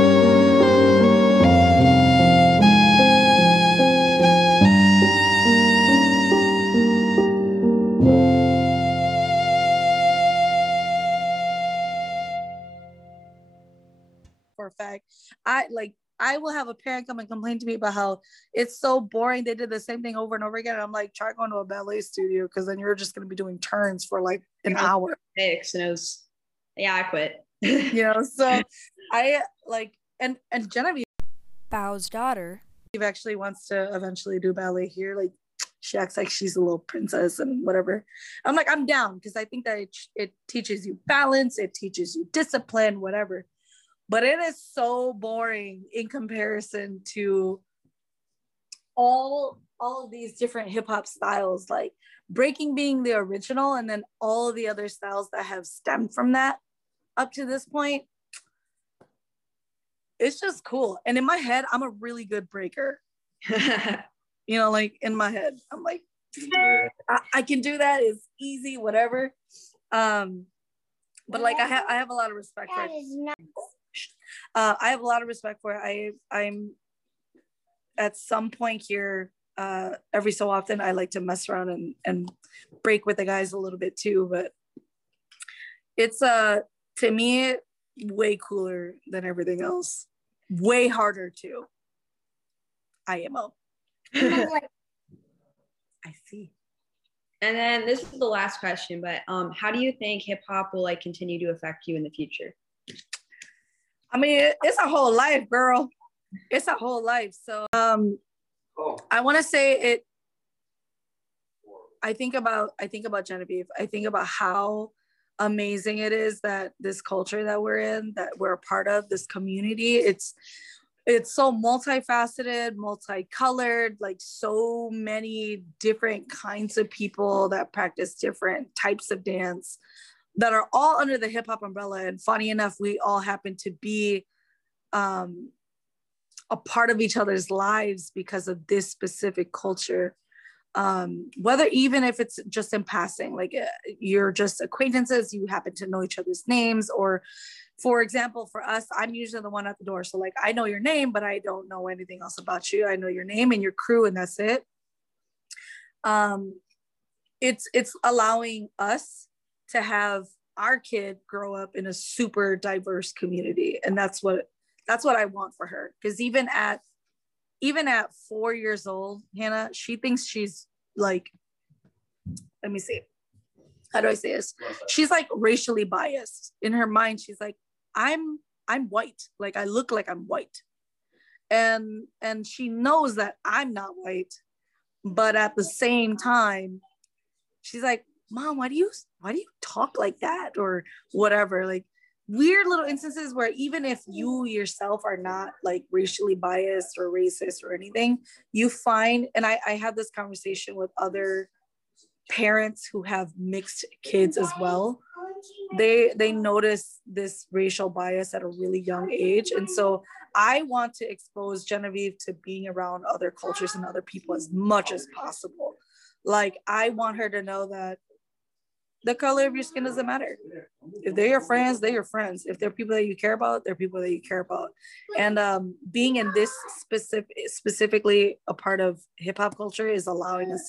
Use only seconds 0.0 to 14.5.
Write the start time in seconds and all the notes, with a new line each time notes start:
Already playing: G2 G3 A#3 C#4 G4 A#4 C#5
0.21 A#3
0.60 G4 C5
1.00 A#3 C#5
1.40 F2 F5
1.79 C3
1.83 F5
2.19 F3
2.59 G#3 G#5
2.99 C4
3.37 F3
3.79 C4
4.19 F3 G#5
4.61 G2 A#5
5.02 G3
5.45 A#3
5.88 C#4
6.32 G4
6.74 A#3
7.18 G4
7.63 A#3
7.99 F2 C3
8.05 F3 C4 F5
8.12 A4 C5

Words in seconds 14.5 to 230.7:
for a fact. I like I will have a parent come and complain to me about how it's so boring. They did the same thing over and over again. And I'm like, try going to a ballet studio because then you're just going to be doing turns for like an hour. Six and it was, yeah, I quit. you know, so I like, and and Genevieve, Bao's daughter, actually wants to eventually do ballet here. Like, she acts like she's a little princess and whatever. I'm like, I'm down because I think that it, it teaches you balance, it teaches you discipline, whatever. But it is so boring in comparison to all all of these different hip hop styles, like breaking being the original, and then all the other styles that have stemmed from that up to this point. It's just cool. And in my head, I'm a really good breaker. you know, like in my head, I'm like, I, I can do that. It's easy, whatever. Um, but like I have I have a lot of respect for it. Uh, I have a lot of respect for it. I I'm at some point here, uh, every so often I like to mess around and and break with the guys a little bit too, but it's uh to me way cooler than everything else. Way harder too. IMO. I see. And then this is the last question, but um, how do you think hip hop will like continue to affect you in the future? I mean, it's a whole life, girl. It's a whole life. So um, I want to say it. I think about I think about Genevieve. I think about how amazing it is that this culture that we're in, that we're a part of, this community. It's it's so multifaceted, multicolored, like so many different kinds of people that practice different types of dance that are all under the hip hop umbrella. And funny enough, we all happen to be um, a part of each other's lives because of this specific culture. Um, whether even if it's just in passing, like uh, you're just acquaintances, you happen to know each other's names, or for example, for us, I'm usually the one at the door. So like I know your name, but I don't know anything else about you. I know your name and your crew, and that's it. Um, it's it's allowing us to have our kid grow up in a super diverse community, and that's what that's what I want for her. Because even at even at four years old, Hannah, she thinks she's like, let me see. How do I say this? She's like racially biased in her mind. She's like, I'm I'm white. Like I look like I'm white. And and she knows that I'm not white. But at the same time, she's like, "Mom, why do you why do you talk like that or whatever?" Like weird little instances where even if you yourself are not like racially biased or racist or anything, you find and I I had this conversation with other parents who have mixed kids as well they they notice this racial bias at a really young age. And so i want to expose genevieve to being around other cultures and other people as much as possible. Like i want her to know that the color of your skin doesn't matter. If they're your friends they're your friends. If they're people that you care about they're people that you care about. And um, being in this specific specifically a part of hip-hop culture is allowing us